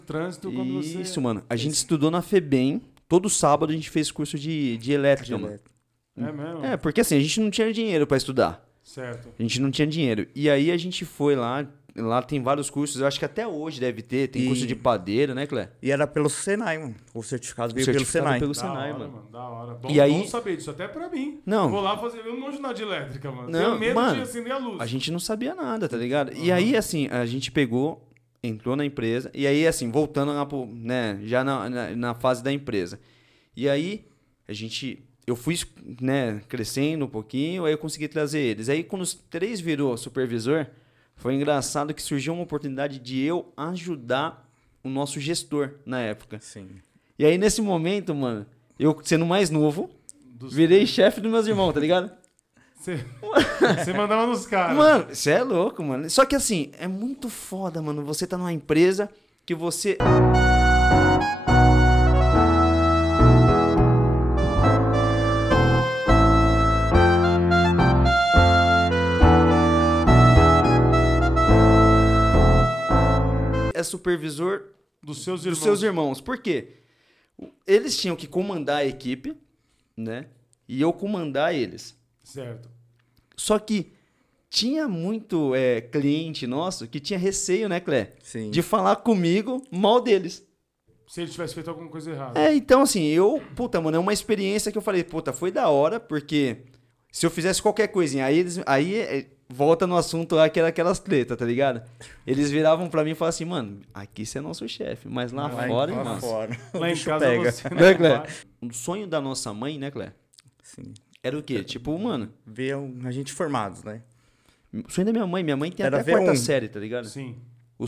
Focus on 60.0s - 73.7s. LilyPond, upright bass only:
\new Staff \with { instrumentName = "Upright bass" } { \clef bass \time 4/4 \key a \minor \tempo 4 = 105 b,,4~ b,,16. r32 fis,,16. r8 r32 b,,4~ b,,16. r32 | e,4~ e,16. r32 b,,16. r32 e,16. r32 b,,4~ b,,32 fis,,32 g,,32 gis,,32 | a,,4~ a,,16. r32 e,,16. r8 r32 a,,4~ a,,16. r32 | f,4~ f,16. r32 c,16. r8 r32 f,4~ f,16. r32 |
e,4~ e,16. r32 b,,16. r32 e,16. r32 b,,4~ b,,16. r32 | a,,4~ a,,16. r32 e,,16. r8 r32 a,,4~ a,,16. r32 | }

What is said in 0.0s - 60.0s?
trânsito quando você. Isso, mano. A gente estudou na FEBEM. Todo sábado a gente fez curso de, de elétrica, mano. É mesmo? É, porque assim, a gente não tinha dinheiro pra estudar. Certo. A gente não tinha dinheiro. E aí a gente foi lá, lá tem vários cursos, eu acho que até hoje deve ter, tem E- curso de padeiro, né, Clé? E era pelo Senai, mano. O certificado veio certificado pelo Senai. pelo Da Senai, hora, mano. Da hora. Bom, E aí- bom saber disso, até pra mim. Não. Vou lá fazer. Eu não manjo nada de elétrica, mano. Não, Tenho medo mano, de acender a luz. A gente não sabia nada, tá ligado? E aí, assim, a gente pegou, entrou na empresa, e aí, assim, voltando lá pro, né, já na, na, na fase da empresa. E aí, a gente, eu fui, né, crescendo um pouquinho, aí eu consegui trazer eles. Aí, quando os três virou supervisor, foi engraçado que surgiu uma oportunidade de eu ajudar o nosso gestor na época. Sim. E aí, nesse momento, mano, eu sendo mais novo, Dos- virei chefe dos meus irmãos, tá ligado? Você você mandava nos caras. Mano, você é louco, mano. Só que assim, é muito foda, mano. Você tá numa empresa que você